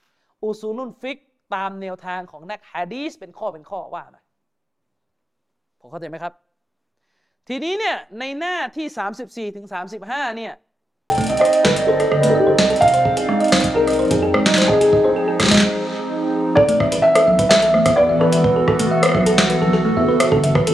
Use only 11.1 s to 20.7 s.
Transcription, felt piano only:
Already playing: G5
11.40 D#5
11.63 B4
11.87 A4
12.21 B4
12.30 A4
12.39 G4
12.48 A4
12.81 F5
13.74 A#4
14.68 G#4
16.55 D5
17.02 E5
17.49 E5
17.96 D5
18.19 B4

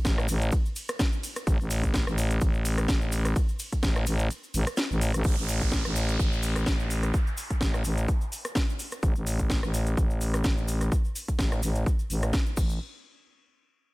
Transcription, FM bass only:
0.05 A1
0.29 A1
1.47 A1
1.60 A1
2.07 A1
2.41 A1
2.89 A1
3.83 A1
4.07 A1
4.54 A1
4.91 A1
5.14 A1
5.25 A1
5.38 A1
5.85 A1
6.19 A1
6.67 A1
7.61 A1
7.85 A1
9.03 A1
9.16 A1
9.63 A1
9.97 A1
10.45 A1
11.39 A1
11.63 A1
12.10 A1
12.57 A1

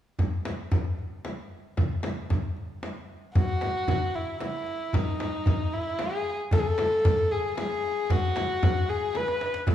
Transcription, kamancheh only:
3.36 F#4
4.15 E4
4.42 E4
4.94 D#4
5.73 E4
5.99 G#4
6.53 A4
6.59 G#4
6.66 A4
7.31 G#4
7.58 G#4
8.11 F#4
8.90 G#4
9.17 B4
9.70 A4

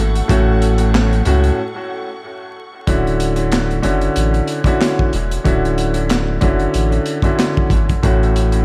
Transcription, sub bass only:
Already playing: G#1
0.30 A1
1.26 C#2
2.88 D1
3.84 F#1
4.17 A1
5.14 E1
5.46 D1
6.42 F#1
6.75 A1
7.70 G#1
8.04 A1

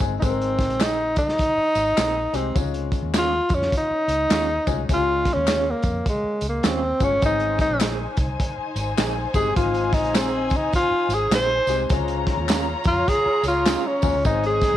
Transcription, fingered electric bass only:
0.01 G1
0.22 G#1
0.70 A#1
1.17 C2
1.57 muted fingered electric bass stroke
1.75 G#1
1.98 A#1
2.33 C2
2.56 C#2
3.03 D#2
3.50 F2
3.91 muted fingered electric bass stroke
4.08 C#2
4.30 D#2
4.67 C2
4.89 C#2
5.36 D#2
5.84 F2
6.24 muted fingered electric bass stroke
6.42 C#2
6.64 D#2
7.00 G1
7.22 G#1
7.69 A#1
8.18 C2
8.58 muted fingered electric bass stroke
8.76 G#1
8.98 A#1
9.34 G1
9.56 G#1
10.03 A#1
10.51 C2
10.91 muted fingered electric bass stroke
11.09 G#1
11.31 A#1
11.67 C2
11.90 C#2
12.37 D#2
12.86 F2
13.26 muted fingered electric bass stroke
13.43 C#2
14.03 D#2
14.13 C#2
14.25 G#1
14.73 A#1

